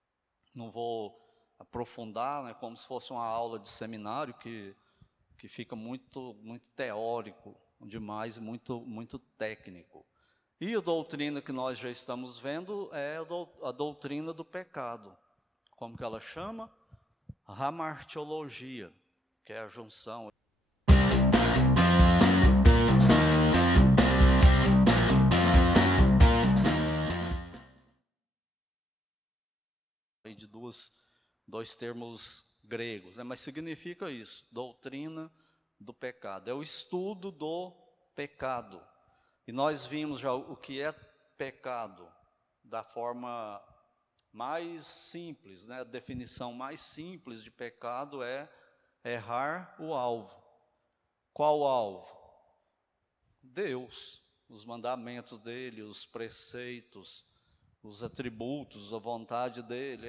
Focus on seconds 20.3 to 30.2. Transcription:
20.89 C2 C3 G3 C4, kick, closed hi-hat
21.11 C2 C3 G3, closed hi-hat
21.33 A#1 A#2 F3 A#3, snare, closed hi-hat
21.55 C2 C3 G3, closed hi-hat
21.77 F2 F3 C4 F4, closed hi-hat
21.99 kick, closed hi-hat
22.21 F#2 F#3 C#4 F#4, snare, closed hi-hat
22.43 C2 C3 G3, kick, closed hi-hat
22.65 A#2 A#3 F4 A#4, kick, closed hi-hat
22.88 C2 C3 G3, closed hi-hat
22.99 snare
23.09 D#2 D#3 A#3 D#4, snare, closed hi-hat
23.31 closed hi-hat
23.54 F2 F3 C4 F4, closed hi-hat
23.76 C2 C3 G3, kick, closed hi-hat
23.97 C2 C3 G3 C4, snare, closed hi-hat
24.21 kick, closed hi-hat
24.42 C2 C3 G3 C4, kick, closed hi-hat
24.65 C2 C3 G3, closed hi-hat
24.87 A#1 A#2 F3 A#3, snare, closed hi-hat
25.09 C2 C3 G3, closed hi-hat
25.31 F2 F3 C4 F4, closed hi-hat
25.43 snare
25.54 kick, closed hi-hat
25.76 F#2 F#3 C#4 F#4, snare, closed hi-hat
25.98 C2 C3 G3, kick, closed hi-hat
26.20 A#2 A#3 F4 A#4, kick, closed hi-hat
26.43 C2 C3 G3, closed hi-hat
26.55 snare
26.65 D#2 D#3 A#3 D#4, snare, closed hi-hat
26.88 closed hi-hat
27.09 F2 F3 C4 F4, closed hi-hat
27.21 snare
27.31 kick, closed hi-hat
27.53 C2 C3 G3 C4, snare, closed hi-hat
27.76 snare
27.87 snare

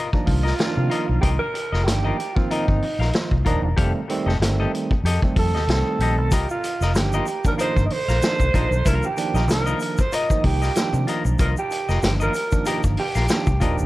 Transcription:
Already playing: D#5
0.13 D#3 F3 A#3 D4, kick
0.26 C2 F4, muted clean electric guitar stroke, kick, open hi-hat
0.43 F4 A#4 D#5, snare
0.59 D#3 F3 A#3 C#4, snare, closed hi-hat
0.67 D4
0.76 C3, muted clean electric guitar stroke
0.90 F4 A#4 D#5, closed hi-hat
1.08 B1, muted clean electric guitar stroke
1.21 C2 F4 G4 A#4 D#5, kick, closed hi-hat
1.39 A#4
1.54 muted clean electric guitar stroke, closed hi-hat
1.72 F1 F4 A#4 D#5, snare
1.84 G1 D#3 F3 A#3 D4 G4, muted clean electric guitar stroke, snare, closed hi-hat
2.04 F4 A#4 D#5
2.18 muted clean electric guitar stroke, closed hi-hat
2.35 D#3 F3 A#3 C4 F4, muted clean electric guitar stroke, kick
2.50 D#4 F4 A#4 D#5, closed hi-hat
2.68 G1, kick
2.82 muted clean electric guitar stroke, open hi-hat
2.99 A#1 F4 A#4 F5, snare
3.13 D#3 F3 A#3 F4, snare, closed hi-hat
3.31 C2, muted clean electric guitar stroke, kick
3.45 D#1 D#3 F3 A#3 D4 F4 A#4 D#5, kick, closed hi-hat
3.62 E1, muted clean electric guitar stroke
3.77 F1 D#3 G3 A3 C4 G4 A4 F5, kick, closed hi-hat
4.08 D#3 G3 A3 C4, muted clean electric guitar stroke, closed hi-hat
4.26 F1 G4 A4 D#5, snare
4.40 G1 D#3 G3 A3 C4, muted clean electric guitar stroke, snare, closed hi-hat
4.60 G4 A4 D#5
4.73 muted clean electric guitar stroke, closed hi-hat
4.91 muted clean electric guitar stroke, kick
5.04 F2 G4 A4 D#5, closed hi-hat
5.22 D#3 G3 A3 C4, kick
5.36 F2 A4, muted clean electric guitar stroke, kick, open hi-hat
5.54 D#2 G4 A4 D#5, snare
5.68 C2 D#3 G3 A3 C4, snare, closed hi-hat
5.87 muted clean electric guitar stroke
5.99 A#1 G4 A4 D#5, closed hi-hat
6.18 B1, muted clean electric guitar stroke
6.31 C2 F4 G4 A#4 D#5, kick, closed hi-hat, shaker
6.49 F4, shaker
6.64 muted clean electric guitar stroke, closed hi-hat, shaker
6.81 F1 F4 A#4 D#5, snare, shaker
6.95 G1 D#3 F3 A#3 D4 G4, muted clean electric guitar stroke, snare, closed hi-hat, shaker
7.13 F4 A#4 D#5, shaker
7.26 muted clean electric guitar stroke, closed hi-hat, shaker
7.45 D3 F3 A#3 D4 A#4, muted clean electric guitar stroke, kick, shaker
7.51 D#3
7.58 F4 A#4 C5 D#5, closed hi-hat, shaker
7.77 G1, kick, shaker
7.86 D#5
7.90 C5, muted clean electric guitar stroke, open hi-hat
8.08 A#1 F4 A#4 F5, snare, shaker
8.22 D#3 F3 A#3 D4, snare, closed hi-hat, shaker
8.40 C2, muted clean electric guitar stroke, kick, shaker
8.54 A#1 D#3 F3 A#3 D4 F4 A#4 D#5, kick, closed hi-hat, shaker
8.71 B1, shaker
8.85 C2 D#3 F3 A#3 D4 F4 A#4 F5, kick, closed hi-hat, shaker
9.03 G4, shaker
9.17 D#3 F3 A#3 D4, muted clean electric guitar stroke, closed hi-hat, shaker
9.34 A#1 F4 A#4 D#5, snare, shaker
9.48 C2 D#3 F3 A#3 D4, muted clean electric guitar stroke, snare, closed hi-hat, shaker
9.52 A#4
9.66 F4 A#4 D#5, shaker
9.80 muted clean electric guitar stroke, closed hi-hat, shaker
9.98 C5, muted clean electric guitar stroke, kick, shaker
10.12 F4 A#4 D#5, closed hi-hat, shaker
10.30 D#3 F3 A#3 D#4, kick, shaker
10.44 C2 G4, muted clean electric guitar stroke, kick, open hi-hat
10.62 F4 A#4 D#5, snare, shaker
10.75 D#3 F3 A#3 D4, snare, closed hi-hat, shaker
10.93 C3, muted clean electric guitar stroke, shaker
11.07 F4 A#4 D#5, closed hi-hat, shaker
11.25 B1, muted clean electric guitar stroke, shaker
11.39 C2 F4 A#4 D#5, kick, closed hi-hat, shaker
11.57 G4, shaker
11.71 muted clean electric guitar stroke, closed hi-hat, shaker
11.89 F1 F4 A#4 D#5, snare, shaker
12.02 G1 D#3 F3 A#3 D4 G4, muted clean electric guitar stroke, snare, closed hi-hat, shaker
12.20 F4 A#4 D#5, shaker
12.34 muted clean electric guitar stroke, closed hi-hat, shaker
12.51 D#3 F3 A#3 D4, muted clean electric guitar stroke, kick, shaker
12.66 F4 G4 A#4 D#5, closed hi-hat, shaker
12.84 G1, kick, shaker
12.97 G4, muted clean electric guitar stroke, open hi-hat
13.15 A#1 F4 A#4 F5, snare, shaker
13.28 D#3 F3 A#3 D4, snare, closed hi-hat, shaker
13.47 C2, muted clean electric guitar stroke, kick, shaker
13.60 D#1 D#3 F3 A#3 D4 F4 A#4 D#5, kick, closed hi-hat, shaker
13.78 E1, muted clean electric guitar stroke, shaker

